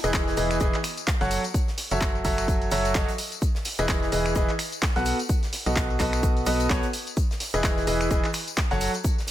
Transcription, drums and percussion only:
0.04 closed hi-hat, tambourine
0.13 kick, snare, clap, closed hi-hat, tambourine, shaker
0.28 snare, tambourine
0.37 open hi-hat, tambourine, shaker
0.50 finger snap, closed hi-hat, tambourine
0.60 kick, closed hi-hat, tambourine, shaker
0.74 clap, closed hi-hat, tambourine
0.84 finger snap, open hi-hat, tambourine, shaker
0.97 closed hi-hat, tambourine
1.07 kick, snare, clap, closed hi-hat, tambourine, shaker
1.21 snare, closed hi-hat, tambourine
1.31 open hi-hat, tambourine, shaker
1.44 closed hi-hat, tambourine
1.54 kick, closed hi-hat, tambourine, shaker
1.68 snare, tambourine
1.78 snare, open hi-hat, tambourine, shaker
1.91 closed hi-hat, tambourine
2.01 kick, snare, clap, closed hi-hat, tambourine, shaker
2.15 tambourine
2.24 kick, open hi-hat, tambourine, shaker
2.38 finger snap, closed hi-hat, tambourine
2.48 kick, closed hi-hat, tambourine, shaker
2.62 closed hi-hat, tambourine
2.71 open hi-hat, tambourine, shaker
2.85 closed hi-hat, tambourine
2.95 kick, snare, clap, closed hi-hat, tambourine, shaker
3.08 closed hi-hat, tambourine
3.18 open hi-hat, tambourine, shaker
3.32 closed hi-hat, tambourine
3.42 kick, closed hi-hat, tambourine, shaker
3.55 snare, tambourine
3.65 snare, open hi-hat, tambourine
3.78 closed hi-hat, tambourine
3.88 kick, snare, clap, closed hi-hat, tambourine, shaker
4.03 snare, tambourine
4.12 open hi-hat, tambourine, shaker
4.25 finger snap, closed hi-hat, tambourine
4.35 kick, closed hi-hat, tambourine, shaker
4.49 clap, closed hi-hat, tambourine
4.59 finger snap, open hi-hat, tambourine, shaker
4.72 closed hi-hat, tambourine
4.82 kick, snare, clap, closed hi-hat, tambourine, shaker
4.96 snare, closed hi-hat, tambourine
5.05 open hi-hat, tambourine, shaker
5.19 closed hi-hat, tambourine
5.29 kick, closed hi-hat, tambourine, shaker
5.43 snare, closed hi-hat, tambourine
5.53 snare, open hi-hat, tambourine, shaker
5.66 closed hi-hat, tambourine
5.76 kick, snare, clap, closed hi-hat, shaker
5.90 tambourine
5.99 kick, clap, open hi-hat, tambourine, shaker
6.13 finger snap, closed hi-hat, tambourine
6.23 kick, closed hi-hat, tambourine, shaker
6.37 closed hi-hat, tambourine
6.46 open hi-hat, tambourine, shaker
6.60 closed hi-hat, tambourine
6.70 kick, snare, clap, closed hi-hat, tambourine, shaker
6.83 closed hi-hat, tambourine
6.93 open hi-hat, tambourine, shaker
7.07 closed hi-hat, tambourine
7.17 kick, closed hi-hat, tambourine, shaker
7.31 snare, tambourine
7.40 snare, open hi-hat, tambourine
7.54 closed hi-hat, tambourine
7.64 kick, snare, clap, closed hi-hat, tambourine, shaker
7.77 snare, tambourine
7.87 open hi-hat, tambourine, shaker
8.01 finger snap, closed hi-hat, tambourine
8.11 kick, closed hi-hat, tambourine, shaker
8.24 clap, closed hi-hat, tambourine
8.33 finger snap, open hi-hat, tambourine, shaker
8.48 closed hi-hat, tambourine
8.57 kick, snare, clap, closed hi-hat, tambourine, shaker
8.71 snare, closed hi-hat, tambourine
8.81 open hi-hat, tambourine, shaker
8.94 closed hi-hat, tambourine
9.04 kick, closed hi-hat, tambourine, shaker
9.18 snare, tambourine
9.27 snare, tambourine

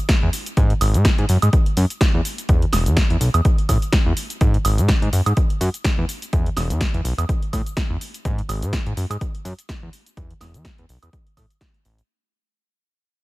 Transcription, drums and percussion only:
0.09 kick, snare, closed hi-hat, shaker
0.33 open hi-hat, shaker
0.46 closed hi-hat, shaker
0.57 kick, closed hi-hat, shaker
0.70 closed hi-hat
0.81 open hi-hat, high woodblock, shaker
0.94 closed hi-hat, shaker
1.05 kick, snare, closed hi-hat, shaker
1.18 closed hi-hat
1.29 open hi-hat, shaker
1.42 closed hi-hat, high woodblock, shaker
1.53 kick, closed hi-hat, shaker
1.66 closed hi-hat
1.77 open hi-hat, shaker
1.90 closed hi-hat, shaker
2.01 kick, snare, closed hi-hat, shaker
2.25 open hi-hat, shaker
2.38 closed hi-hat, shaker
2.49 kick, closed hi-hat, shaker
2.62 closed hi-hat
2.73 snare, open hi-hat, high woodblock, shaker
2.86 closed hi-hat, shaker
2.97 kick, snare, closed hi-hat, shaker
3.10 closed hi-hat
3.21 open hi-hat, shaker
3.34 closed hi-hat, high woodblock, shaker
3.45 kick, closed hi-hat, shaker
3.58 closed hi-hat
3.69 kick, open hi-hat, high woodblock, shaker
3.82 closed hi-hat, shaker
3.92 kick, snare, closed hi-hat, shaker
4.17 open hi-hat, shaker
4.30 closed hi-hat, shaker
4.41 kick, closed hi-hat, shaker
4.54 closed hi-hat
4.65 open hi-hat, high woodblock, shaker
4.78 closed hi-hat, shaker
4.88 kick, snare, closed hi-hat, shaker
5.02 closed hi-hat
5.13 open hi-hat, shaker
5.26 closed hi-hat, high woodblock, shaker
5.37 kick, closed hi-hat, shaker
5.50 closed hi-hat
5.61 open hi-hat, shaker
5.74 closed hi-hat, shaker
5.84 kick, snare, closed hi-hat, shaker
6.09 open hi-hat, shaker
6.22 closed hi-hat, shaker
6.33 kick, closed hi-hat, shaker
6.46 closed hi-hat
6.57 snare, open hi-hat, high woodblock, shaker
6.70 closed hi-hat, shaker
6.81 kick, snare, closed hi-hat, shaker
6.94 closed hi-hat
7.05 open hi-hat, shaker
7.18 closed hi-hat, high woodblock, shaker
7.29 kick, closed hi-hat, shaker
7.42 closed hi-hat
7.53 kick, open hi-hat, high woodblock, shaker
7.66 closed hi-hat, shaker
7.77 kick, snare, closed hi-hat, shaker
8.01 open hi-hat, shaker
8.14 closed hi-hat, shaker
8.25 kick, closed hi-hat, shaker
8.38 closed hi-hat
8.49 open hi-hat, high woodblock, shaker
8.62 closed hi-hat, shaker
8.73 kick, snare, closed hi-hat, shaker
8.87 closed hi-hat
8.97 open hi-hat, shaker
9.11 closed hi-hat, high woodblock, shaker
9.21 kick, closed hi-hat, shaker
9.35 closed hi-hat
9.45 open hi-hat, shaker
9.59 closed hi-hat, shaker
9.69 kick, snare, closed hi-hat, shaker
9.93 open hi-hat, shaker
10.06 closed hi-hat, shaker
10.17 kick, closed hi-hat, shaker
10.30 closed hi-hat
10.41 snare, open hi-hat, high woodblock, shaker
10.54 closed hi-hat, shaker
10.65 kick, snare, closed hi-hat, shaker
10.78 closed hi-hat
10.89 open hi-hat, shaker
11.03 closed hi-hat, high woodblock, shaker
11.13 kick, closed hi-hat, shaker
11.27 closed hi-hat
11.37 kick, open hi-hat, high woodblock, shaker
11.50 closed hi-hat, shaker
11.61 kick, snare, closed hi-hat
11.74 closed hi-hat
11.85 open hi-hat, shaker
11.98 closed hi-hat, shaker

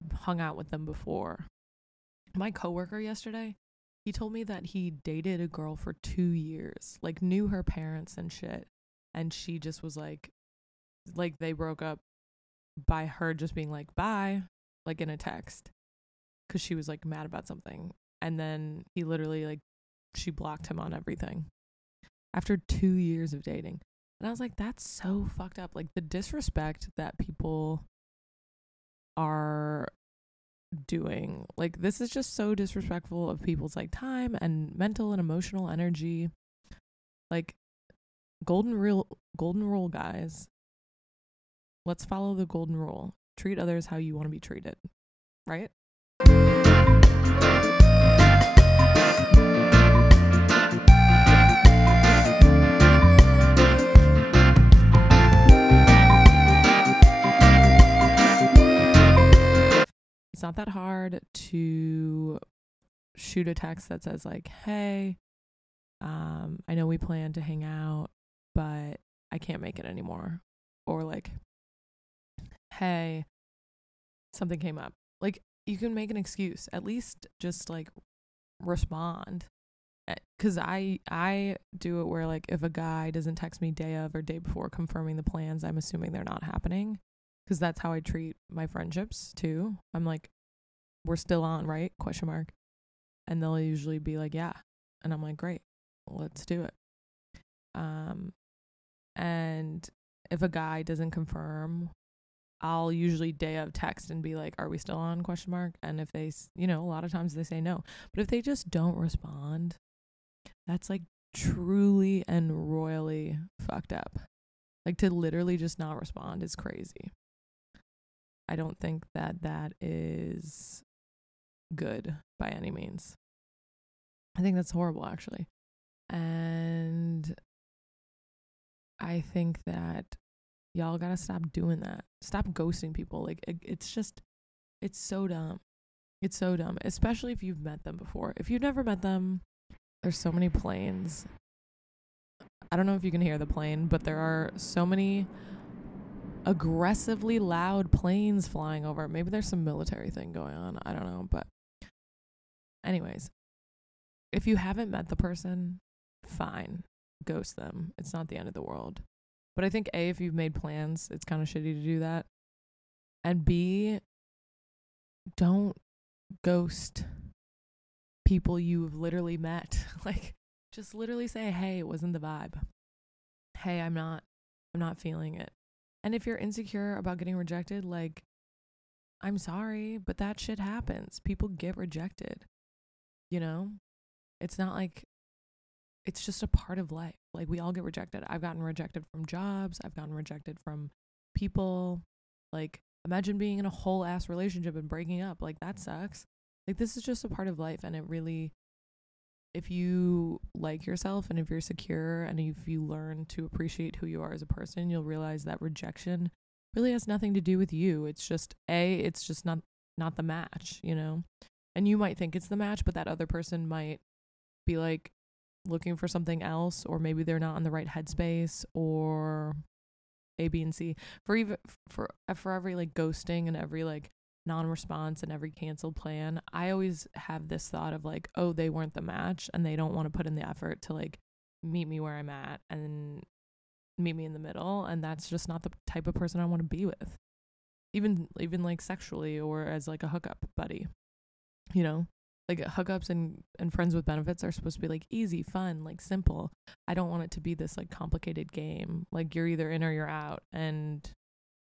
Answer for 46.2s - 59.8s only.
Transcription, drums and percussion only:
46.26 kick, closed hi-hat
46.64 closed hi-hat, tambourine
46.87 high woodblock
47.03 kick, cross-stick, closed hi-hat
47.25 closed hi-hat
47.41 closed hi-hat, tambourine
47.63 closed hi-hat
47.80 kick, closed hi-hat
48.18 cross-stick, closed hi-hat, tambourine
48.41 cross-stick, closed hi-hat
48.57 kick, cross-stick, closed hi-hat
48.79 closed hi-hat, high woodblock
48.95 open hi-hat, tambourine
49.17 closed hi-hat
49.34 kick, closed hi-hat
49.72 closed hi-hat, tambourine
49.95 high woodblock
50.11 kick, cross-stick, closed hi-hat
50.33 closed hi-hat
50.48 closed hi-hat, tambourine
50.71 closed hi-hat
50.88 kick, closed hi-hat
51.27 closed hi-hat, tambourine
51.49 closed hi-hat
51.65 kick, cross-stick, closed hi-hat
51.87 closed hi-hat, high woodblock
52.03 open hi-hat, tambourine
52.25 closed hi-hat
52.41 kick, closed hi-hat
52.80 closed hi-hat, tambourine
53.02 high woodblock
53.19 kick, cross-stick, closed hi-hat
53.41 closed hi-hat
53.57 closed hi-hat, tambourine
53.79 closed hi-hat
53.95 kick, high tom
54.33 tambourine
54.56 mid tom
54.72 kick, mid tom
54.93 mid tom, high woodblock
55.11 floor tom, tambourine
55.33 floor tom
55.49 kick, closed hi-hat
55.87 closed hi-hat, tambourine
56.10 high woodblock
56.26 kick, cross-stick, closed hi-hat
56.48 closed hi-hat
56.63 closed hi-hat, tambourine
56.85 closed hi-hat
57.02 kick, closed hi-hat
57.24 high woodblock
57.40 cross-stick, closed hi-hat, tambourine
57.63 closed hi-hat
57.79 kick, cross-stick, closed hi-hat
58.01 closed hi-hat, high woodblock
58.17 open hi-hat, tambourine
58.39 closed hi-hat
58.55 kick, closed hi-hat
58.94 closed hi-hat, tambourine
59.16 high woodblock
59.33 kick, cross-stick, closed hi-hat
59.55 closed hi-hat
59.70 closed hi-hat, tambourine

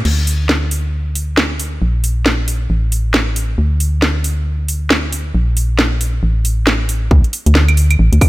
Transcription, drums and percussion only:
0.05 crash
0.27 open hi-hat
0.49 snare
0.71 open hi-hat
1.15 open hi-hat
1.37 snare
1.59 open hi-hat
2.04 open hi-hat
2.26 snare
2.48 open hi-hat
2.92 open hi-hat
3.14 snare
3.36 open hi-hat
3.80 open hi-hat
4.02 snare
4.24 open hi-hat
4.68 open hi-hat
4.90 snare
5.12 open hi-hat
5.57 open hi-hat
5.79 snare
6.01 open hi-hat
6.45 open hi-hat
6.67 snare
6.89 open hi-hat
7.11 kick
7.24 closed hi-hat
7.33 open hi-hat
7.46 closed hi-hat
7.55 snare
7.68 closed hi-hat, claves
7.77 open hi-hat
7.91 closed hi-hat, claves
8.13 closed hi-hat
8.21 kick, open hi-hat, claves

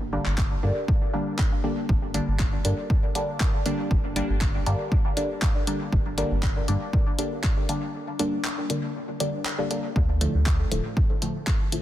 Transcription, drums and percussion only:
0.26 clap
0.38 kick, clap
0.88 kick
1.39 kick, clap
1.89 kick
2.14 closed hi-hat
2.40 kick, clap
2.65 closed hi-hat
2.90 kick
3.15 closed hi-hat
3.40 kick, clap
3.66 closed hi-hat
3.91 kick
4.16 closed hi-hat
4.41 kick, clap
4.66 closed hi-hat
4.92 kick
5.17 closed hi-hat
5.42 kick, clap
5.67 closed hi-hat
5.93 kick
6.18 closed hi-hat
6.43 kick, clap
6.68 closed hi-hat
6.93 kick
7.19 closed hi-hat
7.44 kick, clap
7.69 closed hi-hat
8.19 closed hi-hat
8.45 clap
8.70 closed hi-hat
9.20 closed hi-hat
9.45 clap
9.71 closed hi-hat
9.96 kick
10.21 closed hi-hat
10.46 kick, clap
10.72 closed hi-hat
10.97 kick
11.22 closed hi-hat
11.47 kick, clap
11.72 closed hi-hat

